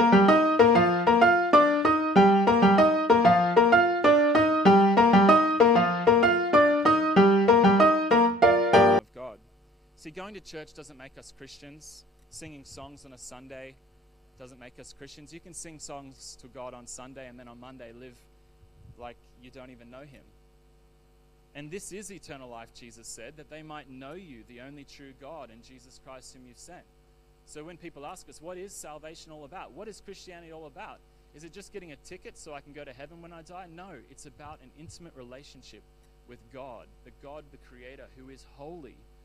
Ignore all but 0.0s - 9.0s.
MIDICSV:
0, 0, Header, 1, 2, 480
1, 0, Start_track
1, 0, Tempo, 313152
1, 1147, Time_signature, 4, 2, 24, 8
1, 13780, End_track
2, 0, Start_track
2, 0, Title_t, "Grand piano"
2, 0, Program_c, 0, 0
2, 0, Note_on_c, 0, 70, 82
2, 0, Note_on_c, 0, 82, 81
2, 155, Note_off_c, 0, 70, 0
2, 157, Note_off_c, 0, 82, 0
2, 188, Note_on_c, 0, 55, 78
2, 190, Note_on_c, 0, 67, 72
2, 194, Note_on_c, 0, 79, 73
2, 385, Note_off_c, 0, 55, 0
2, 386, Note_off_c, 0, 67, 0
2, 389, Note_off_c, 0, 79, 0
2, 434, Note_on_c, 0, 63, 85
2, 435, Note_on_c, 0, 75, 84
2, 439, Note_on_c, 0, 87, 81
2, 824, Note_off_c, 0, 63, 0
2, 825, Note_off_c, 0, 75, 0
2, 828, Note_off_c, 0, 87, 0
2, 908, Note_on_c, 0, 58, 88
2, 913, Note_on_c, 0, 70, 84
2, 920, Note_on_c, 0, 82, 83
2, 1104, Note_off_c, 0, 58, 0
2, 1107, Note_off_c, 0, 70, 0
2, 1111, Note_off_c, 0, 82, 0
2, 1149, Note_on_c, 0, 53, 80
2, 1153, Note_on_c, 0, 65, 88
2, 1155, Note_on_c, 0, 77, 91
2, 1540, Note_off_c, 0, 53, 0
2, 1543, Note_off_c, 0, 65, 0
2, 1544, Note_off_c, 0, 77, 0
2, 1635, Note_on_c, 0, 58, 72
2, 1636, Note_on_c, 0, 70, 77
2, 1643, Note_on_c, 0, 82, 77
2, 1828, Note_off_c, 0, 58, 0
2, 1828, Note_off_c, 0, 70, 0
2, 1832, Note_off_c, 0, 82, 0
2, 1860, Note_on_c, 0, 65, 82
2, 1863, Note_on_c, 0, 77, 77
2, 1870, Note_on_c, 0, 89, 81
2, 2254, Note_off_c, 0, 65, 0
2, 2256, Note_off_c, 0, 77, 0
2, 2261, Note_off_c, 0, 89, 0
2, 2346, Note_on_c, 0, 62, 87
2, 2348, Note_on_c, 0, 74, 83
2, 2354, Note_on_c, 0, 86, 88
2, 2738, Note_off_c, 0, 62, 0
2, 2739, Note_off_c, 0, 74, 0
2, 2742, Note_off_c, 0, 86, 0
2, 2831, Note_on_c, 0, 63, 75
2, 2834, Note_on_c, 0, 75, 75
2, 2837, Note_on_c, 0, 87, 81
2, 3220, Note_off_c, 0, 63, 0
2, 3222, Note_off_c, 0, 75, 0
2, 3224, Note_off_c, 0, 87, 0
2, 3305, Note_on_c, 0, 55, 74
2, 3311, Note_on_c, 0, 67, 73
2, 3317, Note_on_c, 0, 79, 81
2, 3696, Note_off_c, 0, 55, 0
2, 3700, Note_off_c, 0, 67, 0
2, 3704, Note_off_c, 0, 79, 0
2, 3785, Note_on_c, 0, 58, 74
2, 3788, Note_on_c, 0, 70, 76
2, 3793, Note_on_c, 0, 82, 81
2, 3980, Note_off_c, 0, 58, 0
2, 3982, Note_off_c, 0, 70, 0
2, 3985, Note_off_c, 0, 82, 0
2, 4017, Note_on_c, 0, 55, 71
2, 4023, Note_on_c, 0, 67, 70
2, 4025, Note_on_c, 0, 79, 73
2, 4215, Note_off_c, 0, 55, 0
2, 4218, Note_off_c, 0, 67, 0
2, 4220, Note_off_c, 0, 79, 0
2, 4261, Note_on_c, 0, 63, 80
2, 4265, Note_on_c, 0, 75, 84
2, 4267, Note_on_c, 0, 87, 81
2, 4654, Note_off_c, 0, 63, 0
2, 4656, Note_off_c, 0, 75, 0
2, 4657, Note_off_c, 0, 87, 0
2, 4746, Note_on_c, 0, 58, 75
2, 4749, Note_on_c, 0, 70, 79
2, 4755, Note_on_c, 0, 82, 78
2, 4940, Note_off_c, 0, 58, 0
2, 4942, Note_off_c, 0, 70, 0
2, 4945, Note_off_c, 0, 82, 0
2, 4975, Note_on_c, 0, 53, 77
2, 4980, Note_on_c, 0, 65, 89
2, 4988, Note_on_c, 0, 77, 82
2, 5370, Note_off_c, 0, 53, 0
2, 5373, Note_off_c, 0, 65, 0
2, 5378, Note_off_c, 0, 77, 0
2, 5463, Note_on_c, 0, 58, 72
2, 5469, Note_on_c, 0, 70, 74
2, 5474, Note_on_c, 0, 82, 75
2, 5658, Note_off_c, 0, 58, 0
2, 5662, Note_off_c, 0, 70, 0
2, 5664, Note_off_c, 0, 82, 0
2, 5703, Note_on_c, 0, 65, 80
2, 5706, Note_on_c, 0, 77, 80
2, 5712, Note_on_c, 0, 89, 84
2, 6095, Note_off_c, 0, 65, 0
2, 6097, Note_off_c, 0, 77, 0
2, 6100, Note_off_c, 0, 89, 0
2, 6194, Note_on_c, 0, 62, 87
2, 6197, Note_on_c, 0, 74, 81
2, 6200, Note_on_c, 0, 86, 76
2, 6582, Note_off_c, 0, 62, 0
2, 6583, Note_off_c, 0, 74, 0
2, 6585, Note_off_c, 0, 86, 0
2, 6664, Note_on_c, 0, 63, 85
2, 6667, Note_on_c, 0, 75, 77
2, 6672, Note_on_c, 0, 87, 82
2, 7056, Note_off_c, 0, 63, 0
2, 7058, Note_off_c, 0, 75, 0
2, 7060, Note_off_c, 0, 87, 0
2, 7131, Note_on_c, 0, 55, 80
2, 7137, Note_on_c, 0, 67, 82
2, 7145, Note_on_c, 0, 79, 79
2, 7528, Note_off_c, 0, 55, 0
2, 7532, Note_off_c, 0, 67, 0
2, 7536, Note_off_c, 0, 79, 0
2, 7616, Note_on_c, 0, 58, 80
2, 7620, Note_on_c, 0, 70, 77
2, 7627, Note_on_c, 0, 82, 80
2, 7815, Note_off_c, 0, 58, 0
2, 7817, Note_off_c, 0, 70, 0
2, 7821, Note_off_c, 0, 82, 0
2, 7866, Note_on_c, 0, 55, 78
2, 7869, Note_on_c, 0, 79, 75
2, 7870, Note_on_c, 0, 67, 70
2, 8060, Note_off_c, 0, 55, 0
2, 8062, Note_off_c, 0, 79, 0
2, 8063, Note_off_c, 0, 67, 0
2, 8102, Note_on_c, 0, 63, 84
2, 8104, Note_on_c, 0, 75, 82
2, 8110, Note_on_c, 0, 87, 86
2, 8495, Note_off_c, 0, 63, 0
2, 8496, Note_off_c, 0, 75, 0
2, 8500, Note_off_c, 0, 87, 0
2, 8585, Note_on_c, 0, 58, 87
2, 8590, Note_on_c, 0, 70, 76
2, 8597, Note_on_c, 0, 82, 80
2, 8780, Note_off_c, 0, 58, 0
2, 8783, Note_off_c, 0, 70, 0
2, 8787, Note_off_c, 0, 82, 0
2, 8817, Note_on_c, 0, 53, 83
2, 8822, Note_on_c, 0, 65, 81
2, 8829, Note_on_c, 0, 77, 82
2, 9213, Note_off_c, 0, 53, 0
2, 9216, Note_off_c, 0, 65, 0
2, 9220, Note_off_c, 0, 77, 0
2, 9302, Note_on_c, 0, 58, 73
2, 9307, Note_on_c, 0, 70, 76
2, 9307, Note_on_c, 0, 82, 70
2, 9499, Note_off_c, 0, 58, 0
2, 9502, Note_off_c, 0, 70, 0
2, 9502, Note_off_c, 0, 82, 0
2, 9543, Note_on_c, 0, 65, 85
2, 9550, Note_on_c, 0, 77, 82
2, 9550, Note_on_c, 0, 89, 79
2, 9937, Note_off_c, 0, 65, 0
2, 9941, Note_off_c, 0, 77, 0
2, 9941, Note_off_c, 0, 89, 0
2, 10011, Note_on_c, 0, 62, 77
2, 10020, Note_on_c, 0, 74, 85
2, 10025, Note_on_c, 0, 86, 86
2, 10410, Note_off_c, 0, 62, 0
2, 10416, Note_off_c, 0, 74, 0
2, 10419, Note_off_c, 0, 86, 0
2, 10503, Note_on_c, 0, 63, 84
2, 10511, Note_on_c, 0, 75, 78
2, 10514, Note_on_c, 0, 87, 86
2, 10898, Note_off_c, 0, 63, 0
2, 10902, Note_off_c, 0, 75, 0
2, 10904, Note_off_c, 0, 87, 0
2, 10979, Note_on_c, 0, 55, 75
2, 10981, Note_on_c, 0, 67, 78
2, 10988, Note_on_c, 0, 79, 72
2, 11376, Note_off_c, 0, 55, 0
2, 11377, Note_off_c, 0, 67, 0
2, 11381, Note_off_c, 0, 79, 0
2, 11466, Note_on_c, 0, 58, 76
2, 11471, Note_on_c, 0, 70, 85
2, 11473, Note_on_c, 0, 82, 75
2, 11663, Note_off_c, 0, 58, 0
2, 11666, Note_off_c, 0, 70, 0
2, 11667, Note_off_c, 0, 82, 0
2, 11703, Note_on_c, 0, 55, 74
2, 11713, Note_on_c, 0, 67, 69
2, 11716, Note_on_c, 0, 79, 73
2, 11902, Note_off_c, 0, 55, 0
2, 11907, Note_off_c, 0, 67, 0
2, 11909, Note_off_c, 0, 79, 0
2, 11950, Note_on_c, 0, 63, 78
2, 11954, Note_on_c, 0, 75, 85
2, 11958, Note_on_c, 0, 87, 80
2, 12344, Note_off_c, 0, 63, 0
2, 12346, Note_off_c, 0, 75, 0
2, 12348, Note_off_c, 0, 87, 0
2, 12429, Note_on_c, 0, 58, 79
2, 12429, Note_on_c, 0, 70, 75
2, 12437, Note_on_c, 0, 82, 86
2, 12626, Note_off_c, 0, 58, 0
2, 12626, Note_off_c, 0, 70, 0
2, 12631, Note_off_c, 0, 82, 0
2, 12909, Note_on_c, 0, 77, 94
2, 12916, Note_on_c, 0, 70, 71
2, 12916, Note_on_c, 0, 74, 69
2, 12917, Note_on_c, 0, 65, 73
2, 13357, Note_off_c, 0, 77, 0
2, 13361, Note_off_c, 0, 65, 0
2, 13361, Note_off_c, 0, 70, 0
2, 13361, Note_off_c, 0, 74, 0
2, 13380, Note_on_c, 0, 43, 52
2, 13386, Note_on_c, 0, 53, 51
2, 13387, Note_on_c, 0, 79, 99
2, 13392, Note_on_c, 0, 67, 81
2, 13394, Note_on_c, 0, 58, 61
2, 13395, Note_on_c, 0, 70, 82
2, 13395, Note_on_c, 0, 74, 84
2, 13706, Note_off_c, 0, 43, 0
2, 13709, Note_off_c, 0, 53, 0
2, 13713, Note_off_c, 0, 58, 0
2, 13780, Note_off_c, 0, 67, 0
2, 13780, Note_off_c, 0, 70, 0
2, 13780, Note_off_c, 0, 74, 0
2, 13780, Note_off_c, 0, 79, 0
2, 13780, End_track
0, 0, End_of_file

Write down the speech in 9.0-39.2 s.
of God. See, going to church doesn't make us Christians. Singing songs on a Sunday doesn't make us Christians. You can sing songs to God on Sunday and then on Monday live like you don't even know Him. And this is eternal life, Jesus said, that they might know you, the only true God, and Jesus Christ, whom you've sent. So when people ask us, what is salvation all about? What is Christianity all about? Is it just getting a ticket so I can go to heaven when I die? No, it's about an intimate relationship with God, the God, the Creator, who is holy.